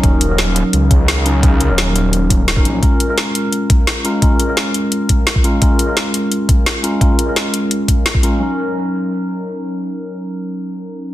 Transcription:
<<
  \new Staff \with { instrumentName = "Tine electric piano" } { \time 4/4 \key ees \minor \tempo 4 = 172 <ges des' ees' bes'>8. <ges des' ees' bes'>2~ <ges des' ees' bes'>8. <ges des' ees' bes'>8 | <ges des' ees' bes'>8. <ges des' ees' bes'>2~ <ges des' ees' bes'>8 <ges des' ees' bes'>8. | <aes des' f' bes'>8. <aes des' f' bes'>2~ <aes des' f' bes'>8. <aes des' f' bes'>8 | <aes des' f' bes'>8. <aes des' f' bes'>2~ <aes des' f' bes'>8. <aes des' f' bes'>8 |
<aes des' f' bes'>8. <aes des' f' bes'>2~ <aes des' f' bes'>8. <aes des' f' bes'>8 | <aes des' f' bes'>8. <aes des' f' bes'>2~ <aes des' f' bes'>8. <aes des' f' bes'>8 | <ges des' ees' bes'>1~ | <ges des' ees' bes'>1 | }
  \new Staff \with { instrumentName = "Detuned saw bass" } { \clef bass \time 4/4 \key ees \minor ees,,4.~ ees,,16 r16 des,2~ | des,8. ees,,2~ ees,,8. bes,,8 | r1 | r1 |
r1 | r1 | r1 | r1 | }
  \new DrumStaff \with { instrumentName = "Drums" } \drummode { \time 4/4 <hh bd>8 hh8 <hh sn>8 hh8 hh8 <hh bd>8 <hh sn>8 hh8 | <hh bd>8 hh8 <hh sn>8 hh8 hh8 <hh bd>8 <hh sn>16 bd16 hh8 | <hh bd>8 hh8 <hh sn>8 hh8 hh8 <hh bd>8 <hh sn>8 hh8 | <hh bd>8 hh8 <hh sn>8 hh8 hh8 <hh bd>8 <hh sn>16 bd16 hh8 |
<hh bd>8 hh8 <hh sn>8 hh8 hh8 <hh bd>8 <hh sn>8 hh8 | <hh bd>8 hh8 <hh sn>8 hh8 hh8 <hh bd>8 <hh sn>16 bd16 hh8 | r4 r4 r4 r4 | r4 r4 r4 r4 | }
>>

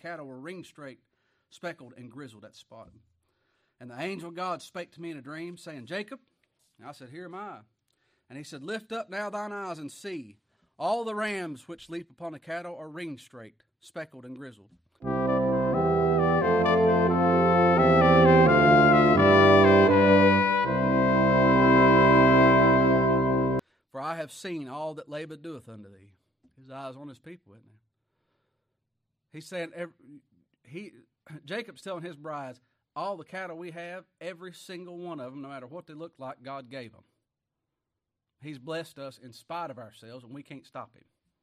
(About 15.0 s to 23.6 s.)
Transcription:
<<
  \new Staff \with { instrumentName = "Trumpet" } { \time 6/8 \key c \major \tempo 4. = 84 g'8 d''8 c''8 e''4 d''8 | c''8 d''8 c''8 a'4. | e''8 d''8 c''8 f''4 e''8 | d''4 c''8 b'4. |
c''2.~ | c''2. | }
  \new Staff \with { instrumentName = "French horn" } { \time 6/8 \key c \major r4. g'4. | a'4. f'8 g'8 f'8 | g'4. f'4. | g'4. b'8. r8. |
c'2.~ | c'2. | }
  \new Staff \with { instrumentName = "Flugelhorn" } { \time 6/8 \key c \major e'4. g'4. | f'4. f'4. | g'4. f'4. | e'4. d'4 r8 |
e'2.~ | e'2. | }
  \new Staff \with { instrumentName = "Trombone" } { \time 6/8 \key c \major c'4. b4. | a4. c'4. | c'4. a4. | g4. d'4 r8 |
g2.~ | g2. | }
  \new Staff \with { instrumentName = "Tuba" } { \clef bass \time 6/8 \key c \major c,4. e,4. | f,2. | e,4. d,4. | g,4. g,4 r8 |
c,2.~ | c,2. | }
>>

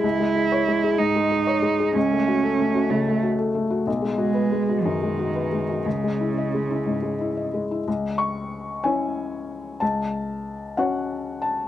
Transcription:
<<
  \new Staff \with { instrumentName = "Felt piano" } { \time 6/8 \key cis \minor \tempo 4. = 62 << { r2. | r2. | r2. | r2. |
r8 cis'''4 gis''4. | a''4. fis''4 a''8 | } \\ { cis,16 gis16 gis'16 cis''16 gis16 gis'16 gis,16 gis16 gis'16 cis''16 gis16 gis'16 | cis,16 a16 fis'16 a'16 a16 fis'16 cis16 a16 fis'16 a'16 a16 fis'16 | b,,16 gis16 fis'16 b'16 gis16 fis'16 fis,16 gis16 fis'16 b'16 gis16 fis'16 | cis,16 gis16 e'16 dis''16 gis16 e'16 gis,16 gis16 e'16 dis''16 gis16 e'16 |
cis,4. <cis' e' cis''>4. | cis,4. <cis' fis' cis''>4. | } >> }
  \new Staff \with { instrumentName = "Cello" } { \time 6/8 \key cis \minor e'4. dis'4. | cis'4. a8 r4 | r8 gis4 dis4. | cis2~ cis8 r8 |
r2. | r2. | }
>>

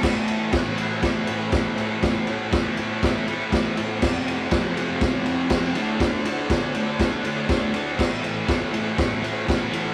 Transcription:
<<
  \new Staff \with { instrumentName = "Distorted electric guitar" } { \clef bass \time 4/4 \key d \major \tempo 4 = 121 <a, e a>8 <a, e a>8 <a, e a>8 <a, e a>8 <a, e a>8 <a, e a>8 <a, e a>8 <a, e a>8 | <a, e a>8 <a, e a>8 <a, e a>8 <a, e a>8 <a, e a>8 <a, e a>8 <a, e a>8 <a, e a>8 | <f, c f>8 <f, c f>8 <f, c f>8 <f, c f>8 <f, c f>8 <f, c f>8 <f, c f>8 <d a d'>8 | <d a d'>8 <d a d'>8 <d a d'>8 <d a d'>8 <d a d'>8 <d a d'>8 <d a d'>8 <d a d'>8 |
<a, e a>8 <a, e a>8 <a, e a>8 <a, e a>8 <a, e a>8 <a, e a>8 <a, e a>8 <a, e a>8 | }
  \new DrumStaff \with { instrumentName = "Drums" } \drummode { \time 4/4 <cymc bd sn>8 cymr8 <bd cymr sn>8 cymr8 <bd cymr sn>8 cymr8 <bd cymr sn>8 cymr8 | <bd cymr sn>8 cymr8 <bd cymr sn>8 cymr8 <bd cymr sn>8 cymr8 <bd cymr sn>8 cymr8 | <cymc bd sn>8 cymr8 <bd cymr sn>8 cymr8 <bd cymr sn>8 cymr8 <bd cymr sn>8 cymr8 | <bd cymr sn>8 cymr8 <bd cymr sn>8 cymr8 <bd cymr sn>8 cymr8 <bd cymr sn>8 cymr8 |
<cymc bd sn>8 cymr8 <bd cymr sn>8 cymr8 <bd cymr sn>8 cymr8 <bd cymr sn>8 cymr8 | }
>>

